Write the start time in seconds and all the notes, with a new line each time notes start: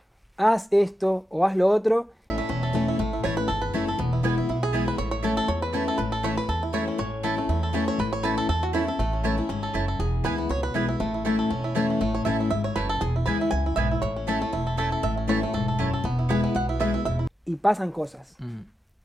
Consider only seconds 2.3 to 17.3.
Already playing: A2 C#4 E4
2.37 A3 C#4 E4 E5
2.49 E1 E2 C#4
2.63 A4
2.73 E3 A3 C#4 E4
2.88 E4
2.99 A1 A2 A3
3.13 E4
3.23 A1 E3 A3 C#4 E4 C#5 A5
3.37 C#4 E4 B4
3.48 G#1 E2 A4
3.61 B4
3.73 F#1 E3 A3 C#4 E4 C#5 A5
3.87 C#4 E4 A4
3.99 E1 E2 B3
4.13 E4
4.23 E3 G#3 B3 E4 B4 G#5
4.37 B3 E4
4.49 B1 B2 E4
4.63 G#4
4.73 E3 G#3 B3 E4 B4 G#5
4.88 B4
4.98 A1 A2 C#5
5.11 C#5
5.23 E3 A3 C#4 E4 A4 C#5 A5
5.37 A4
5.48 E2 C#5
5.62 B4
5.73 E3 A3 C#4 E4 C#5 A5
5.88 A4
5.98 A1 A2 B4
6.12 A4
6.23 E3 A3 C#4 E4 C#5 A5
6.37 C#4 E4 B4
6.49 E2 A4
6.63 E4
6.73 E3 A3 C#4 E4 C#5 A5
6.88 C#4
6.98 A1 A2 C#5
7.23 E3 A3 C#4 E4 A4 C#5 A5
7.37 A3 C#4 E4
7.49 E2 E4
7.63 A4
7.73 E3 A3 C#4 E4 C#5 A5
7.88 C#5
7.99 A1 A2 B4
8.13 C#5
8.23 E3 A3 C#4 E4 B4 C#5 A5
8.38 A4
8.49 E2 A4
8.63 F#4
8.73 E3 A3 C#4 E4 C#5 A5
8.87 C#4 E4 A4
8.99 A1 A2 A3
9.13 C#4
9.24 E3 A3 C#4 E4 C#5 A5
9.38 C#4 E4
9.49 G#1 G#2 C#4
9.63 A4
9.74 F#1 F#2 A3 E4 C#5 A5
9.88 A4
9.99 E1 E2 G#4
10.24 D2 E3 G#3 B3 E4 B4 G#5
10.38 B3
10.49 C#2 B2 C#5
10.63 B4
10.74 B1 E3 G#3 B3 E4 B4 G#5
10.88 B3 E4
11.00 A1 A2 A3
11.14 E4
11.25 E3 A3 C#4 E4 C#5 A5
11.39 A4
11.50 E1 C#4
11.64 E4
11.75 E3 A3 C#4 E4 C#5 A5
11.90 C#4
12.01 A1 A2 A3
12.15 C#5
12.25 A1 E3 A3 C#4 E4 C#5 E5 A5
12.40 E4
12.50 G#1 G#2 E5
12.64 C#5
12.76 F#1 F#2 A3 E4 B4 C#5 A5
12.89 A4
13.01 E1 E2 G#4
13.16 E4
13.26 D2 E3 G#3 B3 E4 B4 G#5
13.41 E4
13.51 C#2 F#2 G#5
13.66 E4
13.76 B1 G#2 B3 E4 B4 E5 G#5
13.91 E4
14.02 A1 A2 C#5
14.16 C#4
14.27 E3 A3 C#4 E4 A4 C#5 A5
14.41 A3 C#4 E4
14.53 E1 E2 E4
14.67 A4
14.77 E3 A3 C#4 E4 A4 C#5 A5
14.92 A4
15.03 A1 A2 E5
15.17 C#4
15.27 E3 A3 C#4 E4 C#5 A5
15.42 A3 C#4 E4
15.53 E1 G#2 A4
15.68 A4
15.79 F#2 A3 C#4 E4 C#5 A5
15.93 A4
16.04 E1 E2 B3
16.19 E4
16.29 E3 G#3 B3 E4 B4 G#5
16.44 B3
16.55 B1 B2 F#5
16.69 E4
16.80 E3 G#3 B3 E4 B4 E5 G#5
16.94 B3 E4
17.05 E1 E2 E5
17.19 E4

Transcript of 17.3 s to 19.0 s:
y pasan cosas. Mm.